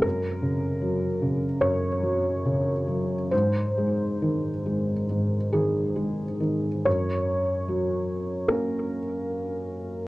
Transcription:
<<
  \new Staff \with { instrumentName = "Felt piano" } { \time 4/4 \key ges \lydian \tempo 4 = 72 bes'2 des''2 | c''2~ c''8 aes'4. | des''2 bes'2 | }
  \new Staff \with { instrumentName = "Felt piano" } { \clef bass \time 4/4 \key ges \lydian ges,8 des8 ges8 des8 ges,8 ges8 des8 ges8 | aes,8 aes8 ees8 aes8 aes,8 ees8 aes8 ees8 | ges,4 ges4 <bes des'>2 | }
>>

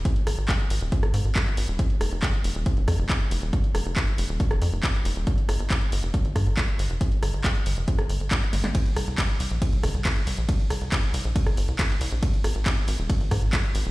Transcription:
<<
  \new Staff \with { instrumentName = "Analog synth bass" } { \clef bass \time 4/4 \key c \minor \tempo 4 = 138 r8 aes,,16 aes,,16 r8 aes,,16 ees,,16 r16 aes,,16 aes,16 aes,,16 r8 aes,,16 ees,,16 | r8 f,,16 f,,16 r8 f,,16 ees,,16 r16 f,,16 f,16 f,,16 r8 f,,16 ees,,16 | r8 f,,16 f,,16 r8 f,,16 ees,,16 r16 f,,16 f,16 f,,16 r8 f,,16 ees,,16 | r8 g,,16 g,,16 r8 g,,16 f,,16 r16 g,,16 g,16 g,,16 r8 g,,16 f,,16 |
r8 g,,16 g,,16 r8 g,,16 f,,16 r16 g,,16 g,,16 g,,16 r8 g,,16 g,,16 | r8 c,16 c,16 r8 c,16 bes,,16 r16 c,16 g,,16 c,16 r8 c,16 bes,,16 | r8 c,16 c,16 r8 c,16 bes,,16 r16 c,16 g,,16 c,16 r8 c,16 bes,,16 | r8 aes,,16 aes,,16 r8 aes,,16 ees,,16 r16 aes,,16 aes,16 aes,,16 r8 aes,,16 ees,,16 | }
  \new DrumStaff \with { instrumentName = "Drums" } \drummode { \time 4/4 <hh bd>16 hh16 <hho ss>16 hh16 <hc hh bd>16 hh16 hho16 hh16 <hh bd>16 <hh ss>16 hho16 hh16 <hc hh bd>16 <hc hh>16 hho8 | <hh bd>16 hh16 <hho ss>16 hh16 <hc hh bd>16 hh16 hho16 hh16 <hh bd>16 hh16 <hho bd ss>16 hh16 <hc hh bd>16 hh16 hho8 | <hh bd>16 hh16 <hho ss>16 hh16 <hc hh bd>16 hh16 hho16 hh16 <hh bd>16 <hh ss>16 hho16 hh16 <hc hh bd>16 <hc hh>16 hho16 hh16 | <hh bd>16 hh16 <hho ss>16 hh16 <hc hh bd>16 hh16 hho16 hh16 <hh bd>16 hh16 <hho bd ss>16 hh16 <hc hh bd>16 hh16 hho16 hh16 |
<hh bd>16 hh16 <hho ss>16 hh16 <hc hh bd>16 hh16 hho16 hh16 <hh bd>16 <hh ss>16 hho16 hh16 <hc hh bd>16 <hc hh>16 <hho sn>16 <hh sn>16 | <hh bd cymr>16 hh16 <hho ss>16 hh16 <hc hh bd cymr>16 hh16 hho16 hh16 <hh bd cymr>16 hh16 <hho bd ss>16 hh16 <hc hh bd cymr>16 hh16 hho16 hh16 | <hh bd cymr>16 hh16 <hho ss>16 hh16 <hc hh bd cymr>16 hh16 hho8 <hh bd cymr>16 <hh ss>16 hho16 hh16 <hc hh bd cymr>16 <hc hh>16 hho16 hh16 | <hh bd cymr>16 hh16 <hho ss>16 hh16 <hc hh bd cymr>16 hh16 hho8 <hh bd cymr>16 hh16 <hho bd ss>16 hh16 <hc hh bd cymr>16 hh16 hho16 hh16 | }
>>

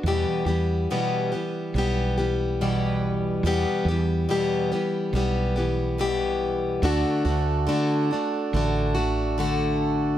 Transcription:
<<
  \new Staff \with { instrumentName = "Harmonium" } { \time 4/4 \key e \minor \tempo 4 = 71 r1 | r1 | <fis' a' d'' a''>1 | }
  \new Staff \with { instrumentName = "Steel-string acoustic guitar" } { \time 4/4 \key e \minor <e, b, e g b g'>8 <e g b g'>8 <e, b, e g b g'>8 <e g b g'>8 <e g b g'>8 <e g b g'>8 <e, b, e g b g'>4 | <e, b, e g b g'>8 <e g b g'>8 <e, b, e g b g'>8 <e g b g'>8 <e g b g'>8 <e g b g'>8 <e, b, e g b g'>4 | <d a d' fis'>8 <a d' fis'>8 <d a d' fis'>8 <a d' fis'>8 <d a d' fis'>8 <a d' fis'>8 <d a d' fis'>4 | }
  \new Staff \with { instrumentName = "Fretless electric bass" } { \clef bass \time 4/4 \key e \minor e,16 r16 e,8 r4 b,,2 | e,16 r16 e,8 r4 b,,2 | d,16 r16 d,8 r4 a,,2 | }
>>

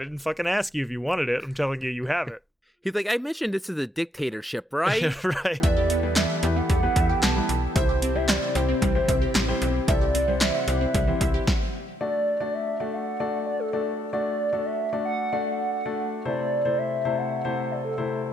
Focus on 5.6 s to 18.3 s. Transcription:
<<
  \new Staff \with { instrumentName = "Soft synth lead" } { \time 4/4 \key d \mixolydian \tempo 4 = 113 d''4 e''8. fis''4 g''16 a''8. r16 | c''8. e''16 d''8 c''2 r8 | d''4 e''8 e''4. r4 | d''4 e''8. fis''4 d''16 a'8. r16 |
d''4 e''8. fis''4 fis''16 fis''8. r16 | d''4 e''8. fis''4 d''16 a'8. r16 | }
  \new Staff \with { instrumentName = "Grand piano" } { \time 4/4 \key d \mixolydian <b e' g' b'>8. <b e' g' b'>8. <b e' g' b'>8. <b e' g' b'>4 <b e' g' b'>8. | <c' e' g' c''>8. <c' e' g' c''>8. <c' e' g' c''>8. <c' e' g' c''>4 <c' e' g' c''>8. | <c' e' g' a'>8. <c' e' g' c''>8. <c' e' g' c''>8. <c' e' g' c''>8. r4 | <a d' fis' a' d''>8. <a d' fis' a' d''>8. <a d' fis' a' d''>8. <a d' fis' a' d''>4 <a d' fis' a' d''>8. |
<a d' fis' a' d''>8. <a d' fis' a' d''>8. <a d' fis' a' d''>8. <a d' fis' a' d''>4 <a d' fis' a' d''>8. | <c a c' e' a' c''>8. <c a c' e' a' c''>8. <c a c' e' a' c''>8. <c a c' e' a' c''>4 <c a c' e' a' c''>8. | }
  \new Staff \with { instrumentName = "Analog synth pad" } { \time 4/4 \key d \mixolydian << { <e a'>1 | <c c'>1~ | <c c'>2. r4 | r1 |
r1 | r1 | } \\ { <e' g'>1~ | <e' g'>1 | fis''2. r4 | r1 |
r1 | r1 | } >> }
  \new Staff \with { instrumentName = "Synth pluck" } { \time 4/4 \key d \mixolydian e''16 g'16 b16 g16 e16 e''16 g'16 b16 g16 e16 e''16 g'16 b16 g16 e16 r16 | e''16 g'16 c'16 g16 e16 e''16 g'16 c'16 g16 e16 e''16 g'16 c'16 g16 e16 r16 | e''16 g'16 c'16 g16 e16 e''16 g'16 c'16 g16 e16 e''16 g'16 r4 | r1 |
r1 | r1 | }
  \new Staff \with { instrumentName = "FM bass" } { \clef bass \time 4/4 \key d \mixolydian e,4~ e,16 r16 e,8 e,8 e,8 b,,8 b,,8 | c,4~ c,16 r16 c,8 c,8 c,8 a,,8 b,,8 | c,4~ c,16 r16 c,8 c,8 c,8 r4 | r1 |
r1 | r1 | }
  \new DrumStaff \with { instrumentName = "Drums" } \drummode { \time 4/4 <hh bd>8 hh8 <hc hh sn>8 hh8 <hh bd>8 <hh bd>8 <hc hh sn>8 hh8 | <hh bd>8 hh8 <hc hh sn>8 hh8 <hh bd>8 <hh bd>8 <hc hh sn>8 hh8 | <hh bd>8 hh8 <hc hh sn>8 hh8 <hh bd>8 <hh bd>8 <bd sn>4 | r4 r4 r4 r4 |
r4 r4 r4 r4 | r4 r4 r4 r4 | }
>>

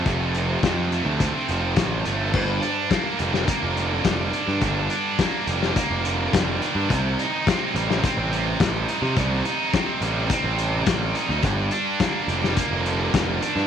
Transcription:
<<
  \new Staff \with { instrumentName = "Distorted electric guitar" } { \clef bass \time 4/4 \key g \minor \tempo 4 = 106 <f, c f a c'>8 c8 c8 a8 c'8 f8 c8 a8 | g,8 d'8 bes8 g8 bes8 d8 g8 d'8 | g,8 d'8 bes8 g8 bes8 d8 g8 d'8 | c8 ees'8 c'8 g8 c'8 c8 g8 ees'8 |
c8 ees'8 c'8 g8 c'8 c8 g8 ees'8 | g,8 d'8 bes8 g8 bes8 d8 g8 d'8 | }
  \new Staff \with { instrumentName = "Picked electric bass" } { \clef bass \time 4/4 \key g \minor f,,4 f,8. d,8 r16 f,,8 a,,8 g,,8 | g,,8 r4 f,,8 r16 f,,8. f,,8 r16 g,16 | g,,8 r4 f,,8 r16 f,,8. f,,8 r16 g,16 | c,8 r4 a,,8 r16 a,,8. a,,8 r16 c16 |
c,8 r4 a,,8 r16 a,,8. a,,8 r16 d,16 | g,,8 r4 f,,8 r16 f,,8. f,,8 r16 g,16 | }
  \new DrumStaff \with { instrumentName = "Drums" } \drummode { \time 4/4 <hh bd>8 hh8 <hh bd sn>8 hh8 <hh bd>8 hh8 <hh bd sn>8 hh8 | <cymc bd>8 hh8 <hh bd sn>8 hh16 sn16 <hh bd>8 hh8 <hh bd sn>8 hh16 sn16 | <hh bd>8 hh8 <hh bd sn>8 hh16 sn16 <hh bd>8 hh8 <hh bd sn>8 hh8 | <hh bd>8 hh8 <hh bd sn>8 hh16 sn16 <hh bd>8 hh8 <hh bd sn>8 hh16 sn16 |
<hh bd>8 hh8 <hh bd sn>8 hh8 <hh bd>8 hh8 <hh bd sn>8 hh16 sn16 | <hh bd>8 hh8 <hh bd sn>8 hh16 sn16 <hh bd>8 hh8 <hh bd sn>8 hh16 sn16 | }
>>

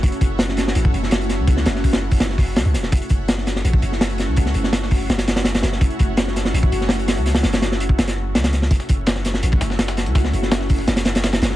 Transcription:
<<
  \new Staff \with { instrumentName = "808-style bass" } { \clef bass \time 4/4 \key fis \minor \tempo 4 = 166 fis,,16 r16 fis,,4. a,,8 fis,,4~ fis,,16 cis,16~ | cis,8 fis,,4. fis,,4 cis,16 cis,16 e,,8 | fis,,16 r16 fis,,4. a,,8 fis,,4~ fis,,16 cis,16~ | cis,8 fis,,4. fis,,4. fis,,8 |
fis,,16 r16 fis,,4. a,,8 fis,,4~ fis,,16 cis,16~ | cis,8 fis,,4. fis,,4 cis,4 | fis,,16 r16 fis,,4. a,,8 fis,,4~ fis,,16 cis,16~ | cis,8 fis,,4. fis,,4. fis,,8 | }
  \new DrumStaff \with { instrumentName = "Drums" } \drummode { \time 4/4 <hh bd>16 hh16 <hh bd>8 <hh sn>16 sn16 <hh sn>16 sn16 hh16 bd16 hh16 sn16 <hh sn>16 hh16 <hh sn>8 | <hh bd>16 sn16 <hh sn>16 sn16 <hho bd>16 <hh sn>8 <hho bd>16 <hh sn>16 sn16 <hho bd>8 <hh sn>16 hh16 <hh sn>16 sn16 | <hh bd>16 hh16 <hh bd>8 <hh sn>16 sn16 <hh sn>16 sn16 hh16 bd16 hh16 sn16 <hh sn>16 hh16 <hh sn>8 | <hh bd>16 sn16 hh16 sn16 <hh sn>16 sn16 <hho bd>8 <hh sn>16 <hh sn>16 <hh sn>16 <hh sn>16 <hh sn>16 <hh sn>16 <hh sn>16 sn16 |
<hh bd>16 hh16 <hh bd>8 <hh sn>16 sn16 <hh sn>16 sn16 hh16 bd16 hh16 sn16 <hh sn>16 hh16 <hh sn>16 hh16 | <hh sn>16 <hh sn>16 <hh sn>16 <hh sn>16 <hh sn>16 sn16 hh16 bd16 <hh sn>16 <hh sn>8. <hh sn>16 <hh sn>16 <hh sn>16 sn16 | <hh bd>16 <hh sn>16 <hh bd>8 <hh sn>16 sn16 <hh sn>16 sn16 hh16 <bd sn>16 <hh sn>16 sn16 <hh sn>16 <hh sn>16 <hh sn>16 hh16 | <hh bd sn>16 sn16 hh16 sn16 <hh sn>16 sn16 <hh hho bd>16 sn16 <hh sn>16 <hh sn>16 <hh sn>16 <hh sn>16 <hh sn>16 <hh sn>16 <hh sn>16 sn16 | }
>>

